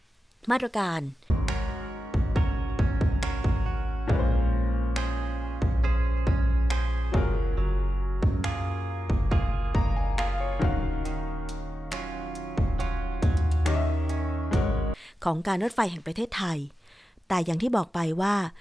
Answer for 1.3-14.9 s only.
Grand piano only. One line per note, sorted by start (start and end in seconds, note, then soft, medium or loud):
1.30 4.05 G#2 medium
1.30 4.05 F#3 medium
1.30 4.06 C#4 medium
1.30 4.07 A#4 medium
4.07 7.09 A#2 medium
4.07 7.10 G#3 medium
4.07 7.11 C#4 medium
4.12 4.18 B4 medium
4.19 7.15 C5 medium
7.12 10.57 F#3 medium
7.12 10.57 F4 medium
7.12 10.58 G#4 medium
7.17 10.59 A#4 medium
9.75 9.95 A#5 medium
9.96 10.17 G#5 medium
10.18 10.39 F5 medium
10.40 11.01 C#5 medium
10.59 13.61 D#3 medium
10.59 13.62 C#4 medium
10.59 13.63 F#4 medium
10.64 13.63 F5 medium
13.65 14.53 D#3 medium
13.65 14.53 C#4 medium
13.65 14.53 G4 medium
13.65 13.73 D#5 medium
13.74 14.57 E5 medium
14.51 14.94 G#3 medium
14.51 14.94 F#4 medium
14.51 14.94 A#4 medium
14.56 14.94 C#5 medium